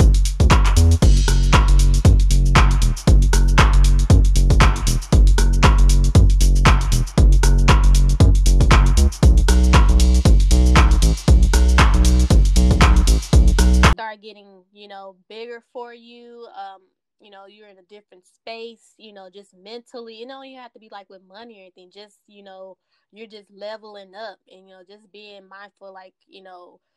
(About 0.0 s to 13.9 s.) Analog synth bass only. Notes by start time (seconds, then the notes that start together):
0.40 D2
0.77 E2
1.02 F#1
1.28 F#1
1.68 F#1
2.05 F#2
2.31 F#1
2.82 E1
3.07 F#1
3.33 F#1
3.73 F#1
4.10 F#2
4.36 F#1
4.87 E1
5.13 F#1
5.38 F#1
5.79 F#1
6.15 F#2
6.41 F#1
6.92 E1
7.18 F#1
7.43 F#1
7.84 F#1
8.20 F#2
8.46 F#1
8.97 C#2
9.23 B1
9.48 B1
9.89 B1
10.25 F#1
10.51 B1
11.02 A1
11.28 B1
11.54 B1
11.94 B1
12.30 F#1
12.56 B1
13.07 A1
13.33 B1
13.59 B1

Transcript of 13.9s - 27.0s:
start getting, you know, bigger for you, um, you know, you're in a different space, you know, just mentally, you know, you have to be like with money or anything, just, you know, you're just leveling up and, you know, just being mindful, like, you know,